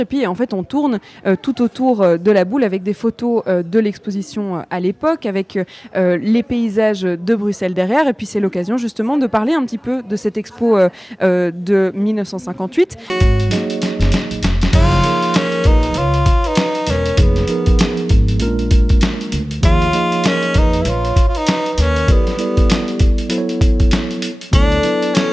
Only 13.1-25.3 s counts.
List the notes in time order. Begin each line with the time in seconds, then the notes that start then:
Already playing: F#4 C#5
13.20 G#1, kick, closed hi-hat
13.40 closed hi-hat
13.49 F#3 G#3 D#4 G#4 D#5, snare, closed hi-hat
13.56 A#3
13.70 closed hi-hat
13.82 snare, closed hi-hat
13.99 F#1, snare, closed hi-hat
14.12 snare, closed hi-hat
14.31 A#1, closed hi-hat
14.42 F1, snare, closed hi-hat
14.61 snare, closed hi-hat
14.71 F#1 F3 A#3 D#4 F4 G#4 C#5, kick, closed hi-hat, crash
14.92 closed hi-hat
15.02 F3 A#3 D#4 G#4 A#4, closed hi-hat
15.22 closed hi-hat
15.34 C#4 A#4, snare, closed hi-hat
15.52 closed hi-hat
15.64 A#1 D#4 B4, kick, closed hi-hat
15.83 closed hi-hat
15.94 C#2 F4 C#5, closed hi-hat
16.14 closed hi-hat
16.26 kick, closed hi-hat
16.44 D#4 B4, closed hi-hat
16.55 snare, closed hi-hat
16.75 closed hi-hat
16.87 E1 C#4 A#4, snare, closed hi-hat
17.06 closed hi-hat
17.16 F1 F3 A#3 D#4 G#4 C#5, kick, closed hi-hat
17.22 B3
17.36 snare, closed hi-hat
17.47 F3 B3 D#4 G#4 A#4, closed hi-hat
17.66 kick, closed hi-hat
17.79 snare, closed hi-hat
17.97 closed hi-hat
18.09 G#1, kick, closed hi-hat
18.28 closed hi-hat
18.39 A#1 G#3 A#3 C#4 F4 A#4, closed hi-hat
18.47 D4
18.59 closed hi-hat
18.71 kick, closed hi-hat
18.89 kick, closed hi-hat
19.01 snare, closed hi-hat
19.21 closed hi-hat
19.32 D2, closed hi-hat
19.51 closed hi-hat
19.61 D#2 F3 A#3 D#4 F4 G#4 C#5, kick, closed hi-hat
19.82 closed hi-hat
19.92 F3 A#3 D#4 G#4 D#5, closed hi-hat
20.12 closed hi-hat
20.24 C#4 A#4, snare, closed hi-hat
20.43 closed hi-hat
20.54 F2 D#4 B4, kick, closed hi-hat
20.73 closed hi-hat
20.80 E4 B4
20.85 A#1 C#5, closed hi-hat
20.89 F4
21.05 closed hi-hat
21.16 kick, closed hi-hat
21.29 F4
21.35 D#4 B4, closed hi-hat
21.47 snare, closed hi-hat
21.66 closed hi-hat
21.73 D#4
21.78 D#2 C#4 A#4, snare, closed hi-hat
21.96 closed hi-hat
22.07 F#3 B3 E4 G4 A4 D5, kick, closed hi-hat
22.12 B3
22.27 snare, closed hi-hat
22.37 G3 B3 E4 A4 D5, closed hi-hat
22.57 kick, closed hi-hat
22.70 snare, closed hi-hat
22.88 closed hi-hat
22.99 kick, closed hi-hat
23.18 closed hi-hat
23.29 F#3 B3 E4 A4 C5, closed hi-hat
23.38 C#5
23.49 closed hi-hat
23.61 kick, closed hi-hat
23.80 kick, closed hi-hat
23.91 snare, closed hi-hat
24.11 closed hi-hat
24.22 closed hi-hat
24.41 closed hi-hat
24.52 D2 F#3 B3 D4 E4 A4 C#5, kick, closed hi-hat
24.72 closed hi-hat
24.82 F#3 B3 E4 A4 B4, closed hi-hat
25.02 closed hi-hat
25.14 C#4 A4, snare, closed hi-hat